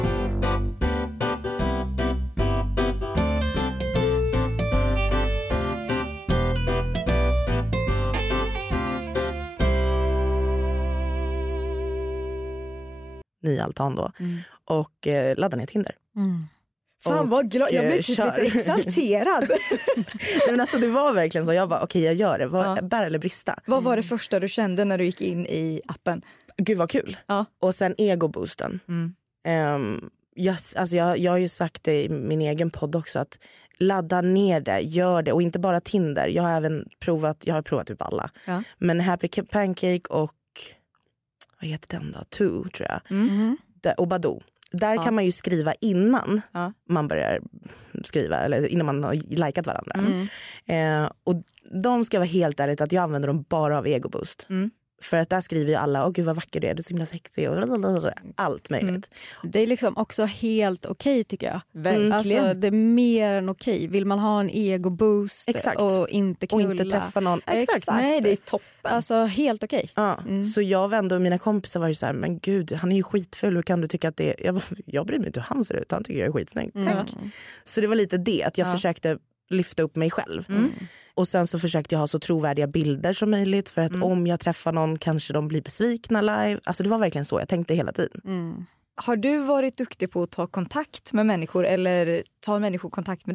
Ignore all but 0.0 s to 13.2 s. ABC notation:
X:1
M:4/4
L:1/16
Q:"Swing" 1/4=154
K:C
V:1 name="Steel-string acoustic guitar"
z16 | z16 | d2 c4 c2 A6 d2- | d12- d2 z2 |
c2 B4 e2 d4 z2 c2- | c12- c2 z2 | c16- | c16 |]
V:2 name="Violin"
D2 z12 z2 | z16 | z16 | z2 G2 A4 F4 G3 z |
z16 | z2 A4 G2 F3 E F4 | E16- | E16 |]
V:3 name="Steel-string acoustic guitar"
[D,F,B,DG]2 z2 [D,F,B,DG] z3 [D,F,B,DG]2 z2 [D,F,B,DG] z [B,DG]2 | [C,G,B,EG]2 z2 [C,G,B,EG] z3 [C,G,B,EG]2 z2 [C,G,B,EG] z [B,EG]2 | [D,F,CDA]2 z2 [D,F,CDA] z3 [D,F,CDA]2 z2 [D,F,CDA] z3 | [C,F,CDG]2 z2 [C,F,CDG] z3 [C,F,CDG]2 z2 [C,F,CDG] z3 |
[E,B,DG]2 z2 [E,B,DG] z3 [E,B,DG]2 z2 [E,B,DG] z3 | [C,F,CDG]2 z2 [C,F,CDG] z3 [C,F,CDG]2 z2 [C,F,CDG] z3 | [C,G,EG]16- | [C,G,EG]16 |]
V:4 name="Upright bass" clef=bass
G,,,8 D,,8 | C,,8 G,,,8 | D,,4 C,,4 B,,,4 A,,,4 | G,,,8 D,,8 |
E,,,8 B,,,4 A,,,4 | G,,,8 D,,8 | C,,16- | C,,16 |]